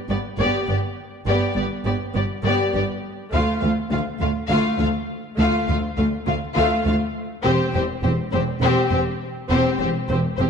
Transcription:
0.09 G1 G2 B3 G4 D5
0.38 G1 G2 B3 G4 D5
0.67 G1 G2 B3 G4 D5
1.26 G1 G2 B3 G4 D5
1.55 G1 G2 B3 G4 D5
1.85 G1 G2 B3 G4 D5
2.14 G1 G2 B3 G4 D5
2.44 G1 G2 B3 G4 D5
2.73 G1 G2 B3 G4 D5
3.32 D2 A3 F4 F5
3.61 D2 A3 F4 F5
3.91 D2 A3 F4 F5
4.20 D2 A3 F4 F5
4.49 D2 A3 F4 F5
4.79 D2 A3 F4 F5
5.38 D2 A3 F4 F5
5.68 D2 A3 F4 F5
5.97 D2 A3 F4 F5
6.26 D2 A3 F4 F5
6.55 D2 A3 F4 F5
6.85 D2 A3 F4 F5
7.44 E1 E2 C4 G4 C5
7.73 E1 E2 C4 G4 C5
8.03 E1 E2 C4 G4 C5
8.32 E1 E2 C4 G4 C5
8.61 E1 E2 C4 G4 C5
8.90 E1 E2 C4 G4 C5
9.49 E1 E2 C4 G4 C5
9.79 E1 E2 C4 G4 C5
10.08 E1 E2 C4 G4 C5
10.38 E1 E2 C4 G4 C5

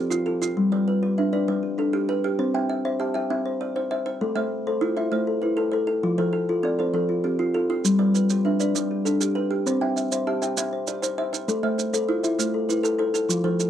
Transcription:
Already playing: C4 G4 A4 B4 C5
0.10 F4, maracas
0.26 F4 A4
0.42 F4, maracas
0.57 G3
0.72 G3 B4 D5
0.88 B4
1.03 G4 B4
1.18 D4 B4 E5
1.33 D4 B4 D5
1.48 G3 B4
1.63 G4
1.78 D4 A4
1.93 G4
2.09 G4 B4
2.24 G4
2.39 C4 C5
2.54 C4 E5 G5
2.70 E5
2.85 C5 E5
3.00 G4 E5 A5
3.14 G4 E5 G5
3.30 C4 E5
3.46 C5
3.61 G4 D5
3.76 C5
3.91 C5 E5
4.06 C5
4.21 A3 A4
4.35 A3 C5 E5
4.67 A4 C5
4.81 E4 F4 C5
4.97 E4 C5 E5
5.12 A3 C5
5.27 A4
5.42 E4 B4
5.57 A4
5.72 A4 C5
5.87 A4
6.03 F3 F4
6.18 F3 A4 C5
6.33 A4
6.49 F4 A4
6.63 C4 A4 D5
6.79 C4 A4 C5
6.94 F3 A4
7.09 F4
7.24 C4 G4
7.39 F4
7.54 F4 A4
7.70 F4
7.85 G3 G4, maracas
7.99 G3 B4 D5
8.14 B4, maracas
8.30 G4 B4, maracas
8.45 D4 B4 E5
8.60 D4 B4 D5, maracas
8.75 G3 B4, maracas
8.91 G4
9.05 D4 A4, maracas
9.21 G4, maracas
9.35 G4 B4
9.51 G4
9.66 C4 C5, maracas
9.81 C4 E5 G5
9.96 E5, maracas
10.12 C5 E5, maracas
10.27 G4 E5 A5
10.42 G4 E5 G5, maracas
10.57 C4 E5, maracas
10.73 C5
10.87 G4 D5, maracas
11.02 C5, maracas
11.18 C5 E5
11.33 C5, maracas
11.48 A3 A4, maracas
11.63 A3 C5 E5
11.78 C5, maracas
11.93 A4 C5, maracas
12.08 E4 F4 C5
12.23 E4 C5 E5, maracas
12.39 A3 C5, maracas
12.54 A4
12.69 E4 B4, maracas
12.83 A4, maracas
12.99 A4 C5
13.14 A4, maracas
13.29 F3 F4, maracas
13.44 F3 A4 C5
13.60 A4, maracas

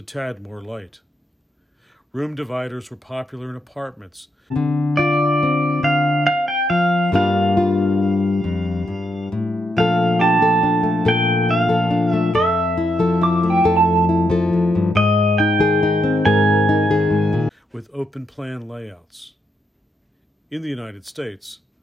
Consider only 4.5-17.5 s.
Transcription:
4.56 D3
4.97 F4 D5
5.43 C4
5.83 D3 F5
6.27 F5
6.48 G5
6.70 F3 F5
7.12 G2 G3 A#3 D4 F4 F5
7.57 F4
8.44 F2
8.87 G2
9.32 A2
9.77 A#2 F3 A3 D4 A4 F5
10.19 D4 G4 A5
10.41 F3 A4
10.63 D4
10.83 A3
11.05 A#2 A4 G5
11.49 D4 F5
11.68 F3 A4
11.91 D4
12.11 A3 E5
12.34 F2 A4 E5
12.77 E4
12.99 F3 A4
13.21 E4 D6
13.43 A3
13.50 G5
13.64 F2 A4
13.77 A5
14.09 E4
14.30 F3 A4
14.53 F2
14.75 G2
14.95 G#2 D#5
15.38 D#4 G5
15.59 D#3 G#4
15.83 D#4
16.03 C4
16.25 G#2 G#4 A#4 G#5
16.69 D#4
16.90 D#3 G#4
17.10 G#2
17.33 A#2

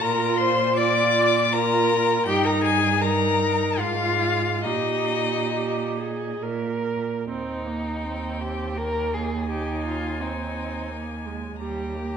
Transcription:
0.01 A#2 F4 A#4 A#5
0.37 C5 C6
0.76 F4 D5 D6
1.52 F4 A#4 A#5
2.27 G2 D#4 G4 G5
2.45 A#4 A#5
2.63 G#4 G#5
3.00 D#4 A#4 A#5
3.78 G#2 F4 F5
4.64 A#2 D#4 G4 D#5
5.54 G4
5.98 G#4
6.41 A#2 A#4
7.26 D#2 C4 D#4 G5
7.66 A#3
8.04 C4
8.41 G4
8.76 A#3 A#4
9.14 G#4
9.47 D#4 G4 G#5
9.86 F4
10.20 C4 D#4
10.91 A#3
11.26 G#3
11.60 D#2 G3 G4 A#5
11.96 A#3

